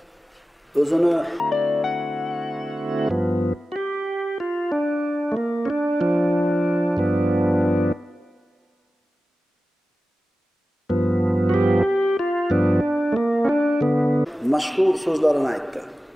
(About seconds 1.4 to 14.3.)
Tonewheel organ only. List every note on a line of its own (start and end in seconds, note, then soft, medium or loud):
1.40 3.08 D3 medium
1.40 3.09 A3 medium
1.40 3.08 C4 medium
1.40 3.09 E4 medium
1.40 3.08 F#4 medium
3.09 3.53 G2 soft
3.09 3.53 F3 soft
3.09 3.53 B3 soft
3.72 3.75 F#4 soft
3.72 4.38 G4 medium
4.40 4.71 F4 medium
4.72 5.35 D4 medium
5.32 5.36 A3 soft
5.37 5.68 A#3 medium
5.66 5.69 C#4 soft
5.70 6.00 D4 medium
6.01 6.97 F3 medium
6.01 7.92 D4 medium
6.97 7.91 G2 soft
6.97 7.92 F3 soft
6.97 7.92 B3 soft
10.89 11.83 G2 soft
10.89 11.83 F3 soft
10.89 11.83 B3 medium
11.49 11.53 F#4 medium
11.54 12.17 G4 medium
12.19 12.51 F4 medium
12.50 12.80 G2 soft
12.50 12.80 F3 soft
12.50 12.80 B3 soft
12.50 13.15 D4 medium
13.12 13.16 A3 medium
13.17 13.48 A#3 medium
13.45 13.49 C#4 medium
13.49 13.81 D4 medium
13.81 14.25 D3 medium
13.81 14.25 B3 medium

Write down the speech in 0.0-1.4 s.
o'zini